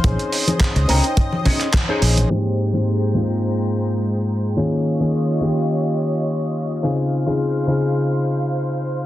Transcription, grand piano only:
X:1
M:4/4
L:1/16
Q:"Swing 16ths" 1/4=106
K:Ab
V:1 name="Grand piano"
[CDEA]3 [CDEA]3 [DEcg]6- [DEcg] [DEAc]3 | [A,,B,CEG]3 [A,,B,CEG]3 [A,,B,CEF]8- [A,,B,CEF]2 | [E,B,DFA]3 [E,B,DFA]3 [E,B,DFG]8- [E,B,DFG]2 | [D,CEFA]3 [D,CEFA]3 [D,CEFA]8- [D,CEFA]2 |]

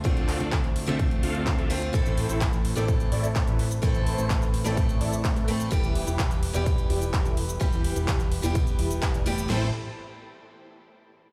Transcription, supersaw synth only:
X:1
M:4/4
L:1/16
Q:1/4=127
K:Am
V:1 name="Supersaw synth"
[CDFAd]3 [CDFAd]2 z2 [CDFAe] z2 [CDFAf]3 [CDFAe] z2 | [EAc]3 [EAc]2 z2 [EAd] z2 [EAd] z2 [EAB] z2 | [EAc]3 [EAc]2 z2 [EAd] z2 [EAd] z2 [EAB] z2 | [EGB]3 [EGB]2 z2 [EGd] z2 [EGd] z2 [EGA] z2 |
[EGB]3 [EGB]2 z2 [EGd] z2 [EGe]3 [EGd] z2 | [EAc]2 z12 z2 |]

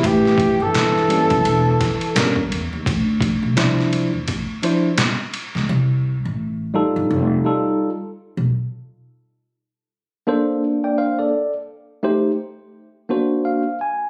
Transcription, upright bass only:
X:1
M:4/4
L:1/16
Q:"Swing 16ths" 1/4=85
K:Dm
V:1 name="Upright bass" clef=bass
A,,,3 G,,,4 F,,, E,,,2 z2 G,,, z E,, _E,, | D,,3 C,,4 E,, D,,2 z4 z ^C,, | C,,3 A,,,4 G,,, F,,,2 z4 z =B,,, | z16 |
z16 |]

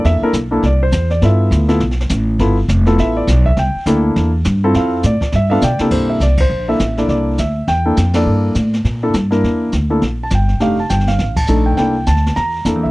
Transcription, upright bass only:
X:1
M:4/4
L:1/8
Q:"Swing" 1/4=205
K:Cmix
V:1 name="Upright bass" clef=bass
E,, z =B,,,2 C,,2 E,,2 | G,,2 D,,2 =B,,,2 A,,,2 | G,,,2 F,,,2 A,,,2 =B,,,2 | C,, z D,,2 E,,2 G,,2 |
F,,2 A,, z G,,2 =B,, z | G,,2 C,,2 B,,,2 A,,,2 | C,,2 D,,2 E,,2 F,,2 | G,,2 A,,2 B,,2 G,,2 |
E,,2 D,,2 B,,,2 G,,,2 | F,,,2 G,,,2 A,,,2 B,,,2 | C,,2 D,,2 E,,2 (3F,, E,, C,, |]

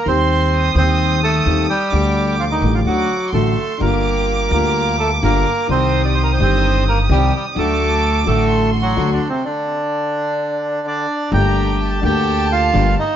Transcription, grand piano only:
X:1
M:4/4
L:1/8
Q:1/4=128
K:Gm
V:1 name="Grand piano" clef=bass
[E,,E,G,CG]3 [E,,E,G,CG]3 [E,,E,G,CG] z | [D,,D,G,A,G]3 [A,,,A,,D,G,A,G] [D,,D,^F,A,^F] z [A,,,A,,D,F,A,F] z | [G,,,G,,D,G,B,F]3 [D,,D,G,B,F]3 [G,,,G,,D,G,B,F] z | [C,,C,E,G,CG]3 [G,,,G,,E,G,CG]3 [C,,C,E,G,CG] z |
[D,,D,^F,A,^F]3 [A,,,A,,D,F,A,F]3 [D,,D,F,A,F] z | z8 | [G,,,G,,D,A,B,G]3 [D,,D,A,B,G]3 [G,,,G,,D,A,B,G] z |]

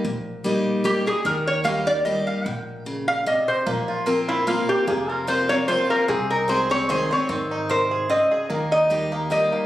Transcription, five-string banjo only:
X:1
M:3/4
L:1/8
Q:"Swing" 1/4=149
K:Ebmix
V:1 name="Five-string banjo"
z6 | z6 | z6 | B, F B F B, F |
B, F F B, F B, | C E A C A C | C E B A C A | B, E G B, G B, |]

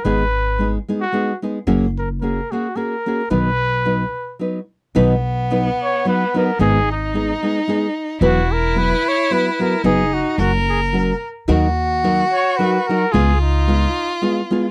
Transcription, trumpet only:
X:1
M:3/4
L:1/16
Q:"Swing" 1/4=110
K:B
V:1 name="Trumpet"
B4- B z2 F3 z2 | z2 A2 A2 F2 A4 | B8 z4 | z6 c2 B2 A2 |
G2 D6 z4 | F2 A2 B2 c2 B2 A2 | G2 F2 F2 G2 A3 z | z6 c2 B2 A2 |
G2 D6 z4 |]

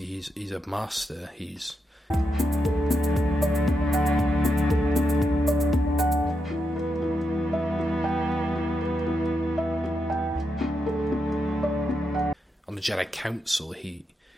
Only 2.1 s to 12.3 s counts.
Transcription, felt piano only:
X:1
M:4/4
L:1/8
Q:1/4=117
K:Em
V:1 name="Felt piano"
z D A D z d D f | z D A D z d D f | z E B E z e E g | z E B E z e E g |
z D A D z d D f |]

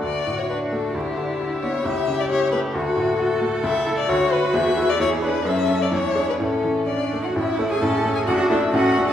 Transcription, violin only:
X:1
M:2/4
L:1/16
Q:1/4=132
K:D
V:1 name="Violin"
d3 c B2 A2 | G6 c2 | e3 d c2 B2 | A6 z2 |
[K:A] e3 d c2 B2 | e3 d c2 B2 | e3 d c3 B | A4 d3 f |
e3 g a3 g | f2 e2 f3 a |]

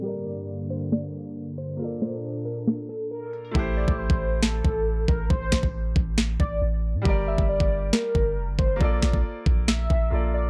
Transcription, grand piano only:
X:1
M:4/4
L:1/8
Q:1/4=137
K:Aphr
V:1 name="Grand piano"
[G,GBd]8 | [B,FAd]8 | [A,EGc]8- | [A,EGc]8 |
[G,GBd]8 | [B,FAd]6 [B,FAd]2 |]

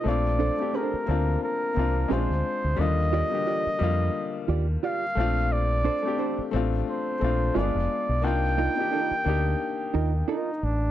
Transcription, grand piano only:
X:1
M:4/4
L:1/16
Q:"Swing 16ths" 1/4=88
K:Bb
V:1 name="Grand piano"
[A,CDF]3 [A,CDG]3 [B,CDF]4 [B,CDF]2 [_A,C_D=DF]4 | [D,G,B,F]3 [D,G,B,G]3 [D,G,B,F]6- [D,G,B,F] z [A,CDF]2- | [A,CDF]2 z [A,CDG]3 [A,CDF]4 [A,CDF]2 [_A,B,=B,DF]4 | [B,DEF]3 [B,DEG]3 [B,DEG]6- [B,DEG] z3 |]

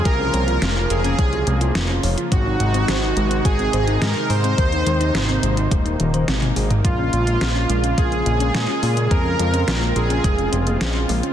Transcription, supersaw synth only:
X:1
M:4/4
L:1/8
Q:1/4=106
K:Bbm
V:1 name="Supersaw synth"
B3 A3 z2 | G4 A2 B c- | c6 z2 | F4 A4 |
B3 A3 z2 |]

